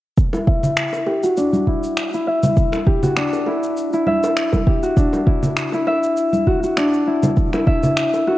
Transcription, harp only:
0.33 1.67 E4 medium
0.47 2.19 E5 medium
1.07 1.30 G4 medium
1.24 2.93 F#4 medium
1.37 3.16 D4 medium
1.67 2.13 E4 medium
2.14 3.47 E4 medium
2.27 3.99 E5 medium
2.87 3.09 G4 medium
3.03 4.73 F#4 medium
3.17 4.97 D4 medium
3.47 3.93 E4 medium
3.93 5.26 E4 medium
4.07 5.79 E5 medium
4.67 4.89 G4 medium
4.83 6.47 F#4 medium
4.97 6.77 D4 medium
5.26 5.73 E4 medium
5.74 7.07 E4 medium
5.87 7.59 E5 medium
6.47 6.63 F#4 medium
6.63 8.27 F#4 medium
6.77 8.38 D4 medium
7.07 7.53 E4 medium
7.54 8.38 E4 medium
7.67 8.38 E5 medium
8.27 8.38 F#4 medium

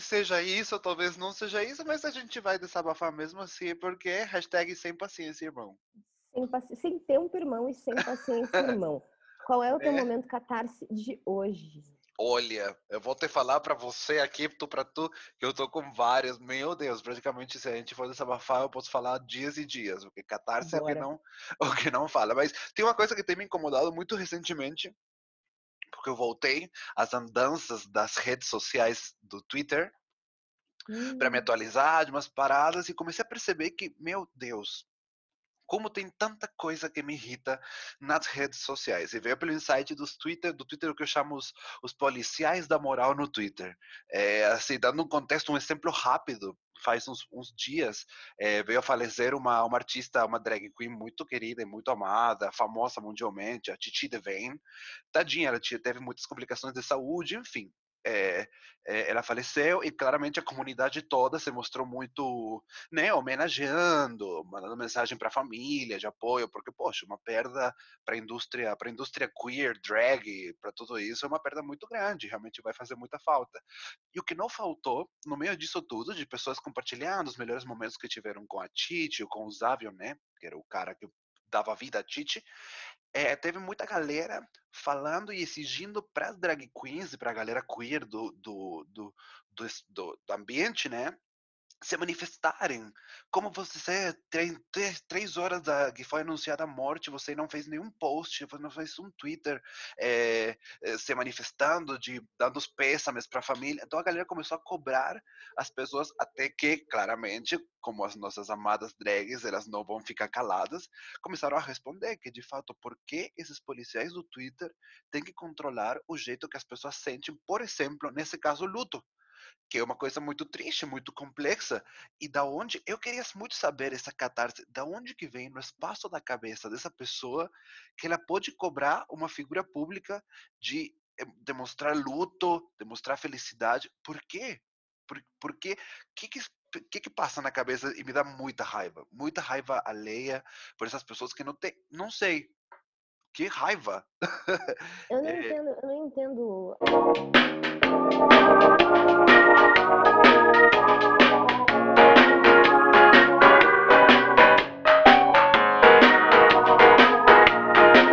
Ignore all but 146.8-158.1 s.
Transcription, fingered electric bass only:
146.87 147.11 D#2 medium
147.16 147.33 C#2 medium
147.36 147.76 D#2 medium
147.83 148.33 F2 loud
148.32 148.73 C2 medium
148.80 149.21 A#1 medium
149.28 149.69 G#1 medium
149.76 150.17 A#1 medium
150.24 150.65 A#2 medium
150.73 151.13 A#1 loud
151.20 151.61 B1 medium
151.68 152.09 A#1 loud
152.16 152.57 F2 medium
152.65 152.89 D#2 medium
152.92 153.09 C#2 medium
153.12 153.53 C#2 medium
153.61 154.02 D#2 loud
154.09 154.58 B1 medium
154.58 154.99 F#1 medium
155.05 155.54 F#1 medium
155.54 155.95 G#1 loud
156.02 156.43 D#2 medium
156.51 156.91 B1 loud
156.98 157.39 G#1 medium
157.47 157.96 A#1 loud
157.94 158.12 F2 medium

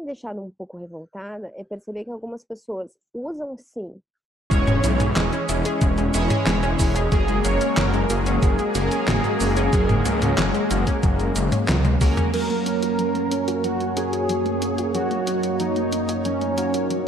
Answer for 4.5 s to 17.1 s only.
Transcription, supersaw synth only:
4.50 5.45 C#5 loud
7.12 7.46 G#4 loud
7.45 7.78 C#5 loud
7.77 8.11 A#4 loud
8.10 11.65 G#4 loud
12.34 12.64 A#4 loud
12.66 13.67 A#4 loud
13.64 13.98 F#4 loud
13.96 14.97 G#4 loud
14.94 15.62 F#4 loud
15.60 16.27 D#4 medium
16.25 17.08 C#4 medium

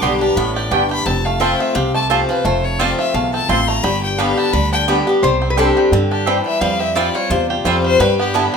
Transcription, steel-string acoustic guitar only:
0.00 0.34 G2 medium
0.00 0.20 D3 medium
0.00 0.21 G3 medium
0.00 0.21 B3 medium
0.00 0.20 G4 medium
0.21 0.37 B3 soft
0.21 0.36 G4 medium
0.37 0.70 A2 loud
0.71 1.04 G2 medium
1.06 1.72 F2 medium
1.40 1.73 F3 medium
1.40 1.74 A3 medium
1.40 1.74 C4 medium
1.40 1.74 F4 medium
1.75 2.41 C3 loud
2.10 2.28 F3 medium
2.10 2.28 A3 medium
2.10 2.29 C4 medium
2.10 2.28 F4 medium
2.29 2.45 C4 medium
2.29 2.44 F4 medium
2.45 3.11 F2 medium
2.79 3.13 F3 medium
2.79 3.13 A3 medium
2.79 3.13 C4 medium
2.79 3.13 F4 loud
3.14 3.47 E2 loud
3.49 3.82 F2 medium
3.83 4.50 G2 loud
4.18 4.52 D3 medium
4.18 4.52 G3 medium
4.18 4.52 B3 medium
4.18 4.52 G4 medium
4.53 4.87 D3 medium
4.88 5.06 D3 medium
4.88 5.06 G3 medium
4.88 5.07 B3 medium
4.88 5.06 G4 medium
5.07 5.23 B3 medium
5.07 5.22 G4 medium
5.24 5.89 C3 medium
5.58 5.90 G3 medium
5.58 5.91 C4 medium
5.58 5.91 D4 medium
5.58 5.91 G4 medium
5.93 6.26 D3 loud
6.27 6.60 E3 medium
6.61 6.94 F3 loud
6.95 7.14 F3 medium
6.95 7.14 G3 medium
6.95 7.15 C4 medium
6.95 7.13 F4 loud
7.14 7.30 C4 soft
7.14 7.30 F4 medium
7.30 7.97 C3 loud
7.65 7.98 F3 medium
7.65 7.99 G3 medium
7.65 7.99 C4 medium
7.65 7.99 F4 medium
8.00 8.57 G2 medium
8.34 8.57 D3 medium
8.34 8.57 G3 medium
8.34 8.57 B3 medium
8.34 8.57 G4 medium

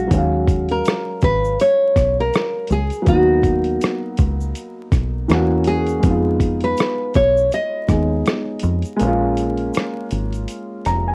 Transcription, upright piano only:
0.00 0.07 F#3 medium
0.00 0.10 G#3 medium
0.00 0.12 D4 medium
0.00 0.12 F5 medium
0.07 3.01 F#3 medium
0.07 3.03 G#3 medium
0.13 3.04 C#4 medium
0.13 3.06 F5 medium
3.02 5.23 F#3 medium
3.02 5.25 A#3 medium
3.08 5.26 B3 medium
3.08 5.28 D#4 medium
5.28 6.03 E3 medium
5.28 6.03 A#3 medium
5.28 6.04 C#4 medium
5.33 6.05 F#4 medium
5.99 7.83 G#3 medium
5.99 7.84 B3 medium
6.06 7.86 D#4 medium
6.06 7.88 F4 medium
7.88 8.95 G#3 medium
7.88 9.00 B3 soft
7.88 9.01 D#4 soft
7.92 9.02 G#4 medium
8.97 11.14 G#3 medium
8.97 11.14 A#3 medium
9.03 11.14 C#4 medium
9.03 11.14 F4 medium
10.86 11.05 A#5 medium
11.08 11.14 G#5 medium

